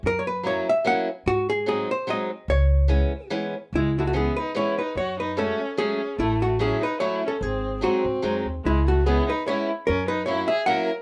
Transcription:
0.03 upright bass F#2
0.07 hollow-body jazz guitar A#4
0.19 hollow-body jazz guitar C#5
0.27 hollow-body jazz guitar B4
0.43 steel-string acoustic guitar F#3 A#3 C#4 E4, hollow-body jazz guitar C#5
0.69 hollow-body jazz guitar E5
0.85 steel-string acoustic guitar F#3 A#3 C#4 E4, hollow-body jazz guitar F#5
1.26 upright bass G#2, hollow-body jazz guitar F#4
1.50 hollow-body jazz guitar G#4
1.66 steel-string acoustic guitar F#3 G#3 C4 D#4, hollow-body jazz guitar G#4
1.91 hollow-body jazz guitar C5
2.07 steel-string acoustic guitar F#3 G#3 C4 D#4, hollow-body jazz guitar D#5
2.48 upright bass C#2, hollow-body jazz guitar C#5
2.88 steel-string acoustic guitar E3 G#3 B3 C#4
3.30 steel-string acoustic guitar E3 G#3 B3 C#4
3.73 upright bass C#2, violin G#3, hollow-body jazz guitar E4
3.98 violin G#3 A3, hollow-body jazz guitar E4 F#4
4.07 violin A3, hollow-body jazz guitar F#4
4.13 steel-string acoustic guitar E3 G#3 B3 C#4, violin B3, hollow-body jazz guitar G#4
4.37 violin D#4, hollow-body jazz guitar B4
4.55 steel-string acoustic guitar E3 G#3 B3 C#4, violin E4, hollow-body jazz guitar C#5
4.79 violin D#4, hollow-body jazz guitar B4
4.95 upright bass F#2, violin F#4, hollow-body jazz guitar C#5
5.20 violin D#4, hollow-body jazz guitar B4
5.37 steel-string acoustic guitar F#3 G#3 A3 C#4, violin C#4, hollow-body jazz guitar A4
5.77 steel-string acoustic guitar F#3 G#3 A3 C#4, violin C#4, hollow-body jazz guitar G#4
6.18 upright bass A1, violin A3, hollow-body jazz guitar E4
6.42 violin A3, hollow-body jazz guitar F#4
6.59 steel-string acoustic guitar F#3 A3 C#4 E4, violin C#4, hollow-body jazz guitar G#4
6.82 violin D#4, hollow-body jazz guitar B4
7.00 steel-string acoustic guitar F#3 A3 C#4 E4, violin E4, hollow-body jazz guitar C#5
7.27 violin C#4, hollow-body jazz guitar A4
7.41 upright bass G#1, violin C4, hollow-body jazz guitar G#4
7.81 steel-string acoustic guitar F#3 G#3 C4 D#4, violin C4, hollow-body jazz guitar F#4
8.04 upright bass G#2
8.22 upright bass F#2, steel-string acoustic guitar F#3 G#3 C4 D#4
8.46 upright bass D#2
8.65 upright bass C#2, violin G#3, hollow-body jazz guitar E4
8.87 violin A3, hollow-body jazz guitar F#4
9.06 steel-string acoustic guitar G#3 B3 C#4 E4, violin B3, hollow-body jazz guitar G#4
9.29 violin D#4, hollow-body jazz guitar B4
9.48 steel-string acoustic guitar G#3 B3 C#4 E4, violin E4, hollow-body jazz guitar C#5
9.87 upright bass F#2, violin C#4, hollow-body jazz guitar A#4
10.08 violin D#4, hollow-body jazz guitar B4
10.26 steel-string acoustic guitar F#3 A#3 C#4 E4, violin E4, hollow-body jazz guitar C#5
10.48 violin G#4, hollow-body jazz guitar E5
10.66 steel-string acoustic guitar F#3 A#3 C#4 E4, violin A#4, hollow-body jazz guitar F#5

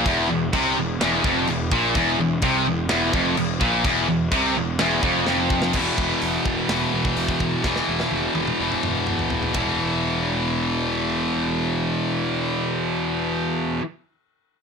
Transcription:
0.06 picked electric bass E1, distorted electric guitar E2, kick, china
0.30 picked electric bass E1, distorted electric guitar E2
0.53 picked electric bass C2, distorted electric guitar C3, kick, china
0.78 picked electric bass E1, distorted electric guitar E2
1.01 picked electric bass E1, distorted electric guitar E2, snare, china
1.24 picked electric bass F1, distorted electric guitar F2, kick
1.47 picked electric bass E1, distorted electric guitar E2, china
1.72 picked electric bass A#1, distorted electric guitar A#2, kick
1.95 picked electric bass E1, distorted electric guitar E2, kick, china
2.20 picked electric bass E1, distorted electric guitar E2
2.42 picked electric bass C2, distorted electric guitar C3, kick, china
2.67 picked electric bass E1, distorted electric guitar E2
2.89 picked electric bass E1, distorted electric guitar E2, snare, china
3.13 picked electric bass F1, distorted electric guitar F2, kick
3.37 picked electric bass E1, distorted electric guitar E2, china
3.61 picked electric bass A#1, distorted electric guitar A#2, kick
3.85 picked electric bass E1, distorted electric guitar E2, kick, china
4.08 picked electric bass E1, distorted electric guitar E2
4.31 picked electric bass C2, distorted electric guitar C3, kick, china
4.56 picked electric bass E1, distorted electric guitar E2
4.79 picked electric bass E1, distorted electric guitar E2, snare, china
5.03 picked electric bass F1, distorted electric guitar F2, kick
5.27 picked electric bass F1, distorted electric guitar F2, snare
5.50 kick
5.62 snare
5.73 picked electric bass E1, distorted electric guitar E2 B2 E3, kick, crash
5.98 picked electric bass E1, kick
6.22 picked electric bass E1, open hi-hat
6.46 picked electric bass E1, kick
6.69 picked electric bass E1, distorted electric guitar E2 B2 E3, snare, open hi-hat
6.94 picked electric bass E1
7.05 kick
7.17 picked electric bass E1, open hi-hat
7.28 kick
7.40 picked electric bass E1, kick
7.64 picked electric bass E1, distorted electric guitar E2 B2 E3, kick, snare
7.76 snare
7.89 picked electric bass E1
8.00 snare
8.11 picked electric bass E1, high tom
8.35 picked electric bass E1, high tom
8.47 mid tom
8.60 picked electric bass E1, distorted electric guitar E2 B2 E3
8.72 mid tom
8.83 picked electric bass E1, mid tom
9.07 picked electric bass E1, mid tom
9.19 floor tom
9.30 picked electric bass E1, floor tom
9.43 floor tom
9.54 picked electric bass E1, distorted electric guitar E2 B2, kick, floor tom, ride bell
9.59 distorted electric guitar E3

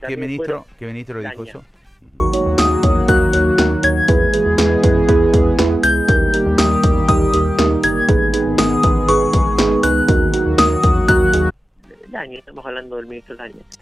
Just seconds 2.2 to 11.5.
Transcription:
Already playing: analog synth pad D#3 F#3 A#3 F#4, synth bell C#6
2.34 synth keys D#4 F#4 C#5, closed hi-hat
2.46 analog synth bass D#2
2.58 analog synth bass D#2, synth keys D#4 F#4 G#4, synth bell D#6, snare, closed hi-hat
2.83 analog synth bass E2, synth keys D#4 F#4 C#5, kick, closed hi-hat
3.08 analog synth bass D#2, synth keys D#4 F#4 A#4, synth bell F#6, kick, closed hi-hat
3.33 analog synth bass D#2, synth keys D#4 F#4 C#5, closed hi-hat
3.58 analog synth bass D#2, synth keys D#4 F#4 A#4, snare, closed hi-hat
3.83 analog synth bass D#2, synth keys D#4 F#4 C#5, synth bell G#6, closed hi-hat
4.08 analog synth bass E2, analog synth pad E3 G#3 B3 G#4, synth keys E4 G#4 B4, kick, closed hi-hat
4.34 synth keys E4 G#4 B4, closed hi-hat
4.46 analog synth bass E2
4.58 analog synth bass E2, synth keys E4 G#4 B4, snare, closed hi-hat
4.83 analog synth bass F#2, synth keys E4 G#4 B4, kick, closed hi-hat
5.08 analog synth bass E2, synth keys E4 G#4 B4, kick, closed hi-hat
5.34 analog synth bass E2, synth keys E4 G#4 B4, kick, closed hi-hat
5.58 analog synth bass E2, synth keys E4 G#4 B4, snare, closed hi-hat
5.83 analog synth bass C#2, synth keys E4 G#4 B4, synth bell G6, closed hi-hat
6.09 analog synth bass D#2, analog synth pad D#3 G3 A#3 G4, synth keys D#4 G4 A#4, kick, closed hi-hat
6.34 synth keys D#4 G4 A#4, closed hi-hat
6.46 analog synth bass D#2
6.58 analog synth bass D#2, synth keys D#4 G4 A#4, synth bell D#6, snare, closed hi-hat
6.84 analog synth bass E2, synth keys D#4 G4 A#4, kick, closed hi-hat
7.08 analog synth bass D#2, synth keys D#4 G4 A#4, synth bell D#6, kick, closed hi-hat
7.34 analog synth bass D#2, synth keys D#4 G4 A#4, closed hi-hat
7.58 analog synth bass D#2, synth keys D#4 G4 A#4, snare, closed hi-hat
7.83 analog synth bass G1, synth keys D#4 G4 A#4, synth bell G#6, closed hi-hat
8.08 analog synth bass G#1, analog synth pad G#3 B3 G#4, synth keys D#4 G#4 B4, kick, closed hi-hat
8.34 synth keys D#4 G#4 B4, closed hi-hat
8.46 analog synth bass G#1
8.58 analog synth bass G#1, synth keys D#4 G#4 A#4, synth bell D#6, snare, closed hi-hat
8.83 analog synth bass A#1, synth keys D#4 G#4 B4, kick, closed hi-hat
9.08 analog synth bass G#1, synth keys D#4 G#4 B4, synth bell C#6, closed hi-hat
9.33 analog synth bass G#1, synth keys D#4 G#4 B4, kick, closed hi-hat
9.58 analog synth bass G#1, synth keys D#4 G#4 B4, snare, closed hi-hat
9.83 analog synth bass C#2, synth keys D#4 G#4 B4, synth bell F#6, closed hi-hat
10.08 analog synth bass D#2, analog synth pad F#3 A#3 F#4, synth keys D#4 F#4 A#4, kick, closed hi-hat
10.33 synth keys D#4 F#4 A#4, closed hi-hat
10.46 analog synth bass D#2
10.58 analog synth bass D#2, synth keys D#4 F#4 A#4, synth bell D#6, snare, closed hi-hat
10.83 analog synth bass E2, synth keys D#4 F#4 A#4, kick, closed hi-hat
11.08 analog synth bass D#2, synth keys D#4 F#4 A#4, synth bell F#6, kick, closed hi-hat
11.33 analog synth bass D#2, synth keys D#4 F#4 G#4, closed hi-hat

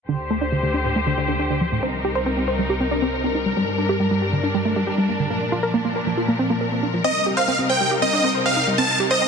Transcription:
0.09 string section D2 D3 G4 C5, synth arpeggio sound D3
0.30 synth arpeggio sound A3
0.41 synth arpeggio sound D4
0.52 synth arpeggio sound D3
0.63 synth arpeggio sound D3
0.74 synth arpeggio sound D4
0.85 synth arpeggio sound A2
0.96 synth arpeggio sound A3
1.07 synth arpeggio sound D3
1.18 synth arpeggio sound D3
1.28 synth arpeggio sound D3
1.39 synth arpeggio sound D4
1.50 synth arpeggio sound D3
1.61 synth arpeggio sound F3
1.72 synth arpeggio sound A2
1.83 string section C2 C3 D#4 A#4, synth arpeggio sound C4
2.04 synth arpeggio sound G4
2.15 synth arpeggio sound C5
2.26 synth arpeggio sound C4
2.37 synth arpeggio sound C4
2.48 synth arpeggio sound C5
2.59 synth arpeggio sound G3
2.70 synth arpeggio sound G4
2.80 synth arpeggio sound C4
2.91 synth arpeggio sound D4
3.02 synth arpeggio sound C4
3.13 synth arpeggio sound C5
3.24 synth arpeggio sound C4
3.35 synth arpeggio sound D#4
3.46 synth arpeggio sound G3
3.56 string section G2 G3 D4, synth arpeggio sound G3
3.78 synth arpeggio sound D4
3.89 synth arpeggio sound G4
4.00 synth arpeggio sound G3
4.11 synth arpeggio sound G3
4.22 synth arpeggio sound G4
4.33 synth arpeggio sound D3
4.43 synth arpeggio sound D4
4.54 synth arpeggio sound G3
4.65 synth arpeggio sound A3
4.76 synth arpeggio sound G3
4.87 synth arpeggio sound G4
4.98 synth arpeggio sound G3
5.09 synth arpeggio sound A#3
5.20 synth arpeggio sound D3
5.30 string section A#2 F3 A#4, synth arpeggio sound A#3
5.52 synth arpeggio sound F4
5.63 synth arpeggio sound A#4
5.74 synth arpeggio sound A#3
5.85 synth arpeggio sound A#3
5.96 synth arpeggio sound A#4
6.07 synth arpeggio sound F3
6.17 synth arpeggio sound F4
6.28 synth arpeggio sound A#3
6.39 synth arpeggio sound C4
6.50 synth arpeggio sound A#3
6.61 synth arpeggio sound A#4
6.72 synth arpeggio sound A#3
6.83 synth arpeggio sound D4
6.94 synth arpeggio sound F3
7.04 string section C3 G3 D#4, synth arpeggio sound C4, supersaw synth D#5
7.26 synth arpeggio sound G4
7.37 synth arpeggio sound C5, supersaw synth F5
7.48 synth arpeggio sound C4
7.59 synth arpeggio sound C4
7.69 synth arpeggio sound C5, supersaw synth G5
7.81 synth arpeggio sound G3
7.91 synth arpeggio sound G4
8.02 synth arpeggio sound C4, supersaw synth D#5
8.13 synth arpeggio sound D4
8.24 synth arpeggio sound C4
8.35 synth arpeggio sound C5
8.46 synth arpeggio sound C4, supersaw synth F5
8.56 synth arpeggio sound D#4
8.67 synth arpeggio sound G3
8.78 synth arpeggio sound C4, supersaw synth A5
9.00 synth arpeggio sound G4
9.11 synth arpeggio sound C5, supersaw synth D#5
9.22 synth arpeggio sound C4

